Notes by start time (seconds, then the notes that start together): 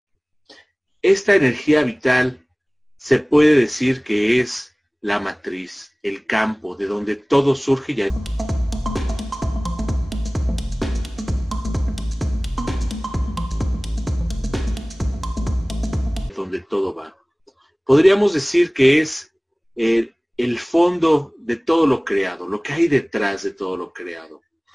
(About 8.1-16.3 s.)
Already playing: A1
8.16 A3
8.26 A1, closed hi-hat
8.39 A3, shaker
8.49 A3, kick, shaker
8.72 E1 A3, closed hi-hat
8.86 A3, low woodblock, shaker
8.96 kick, snare, shaker
9.09 A1 A3, shaker
9.19 A3, closed hi-hat
9.32 low woodblock, shaker
9.42 A1 A3, kick, shaker
9.56 A3
9.65 closed hi-hat, low conga, low woodblock
9.79 A1 A3, shaker
9.89 A3, kick, shaker
10.12 A1 A3, closed hi-hat
10.25 A3, shaker
10.35 kick, shaker
10.49 A3, low conga
10.58 E1 A3, closed hi-hat
10.72 shaker
10.82 A3, kick, snare, shaker
10.95 A1 A3, shaker
11.05 closed hi-hat
11.18 A3, shaker
11.28 A1 A3, kick, shaker
11.51 A3, closed hi-hat, low woodblock
11.65 A1 A3, shaker
11.75 kick, shaker
11.88 A3
11.98 A1 A3, closed hi-hat
12.11 shaker
12.21 A3, kick, shaker
12.35 A3
12.44 E1, closed hi-hat
12.58 B3, low woodblock, shaker
12.68 A3, kick, snare, shaker
12.81 A1 A3, shaker
12.91 A3, closed hi-hat
13.04 A3, low woodblock, shaker
13.14 A1, kick, shaker
13.28 A3
13.37 A3, closed hi-hat, low conga, low woodblock
13.51 A1, shaker
13.61 A3, kick, shaker
13.74 A3
13.84 A1, closed hi-hat
13.97 A3, shaker
14.07 A3, kick, shaker
14.21 low conga
14.30 E1 A3, closed hi-hat
14.44 A3, shaker
14.54 kick, snare, shaker
14.67 A1 A3, shaker
14.77 A3, closed hi-hat
14.90 shaker
15.00 A1 A3, kick, shaker
15.14 A3
15.23 closed hi-hat, low woodblock
15.37 A1 A3, shaker
15.47 A3, kick, shaker
15.70 A1 A3, closed hi-hat
15.83 A3, shaker
15.93 kick, shaker
16.07 A3
16.16 E1 A3, closed hi-hat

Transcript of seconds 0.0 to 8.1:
Esta energía vital se puede decir que es la matriz, el campo de donde todo surge y de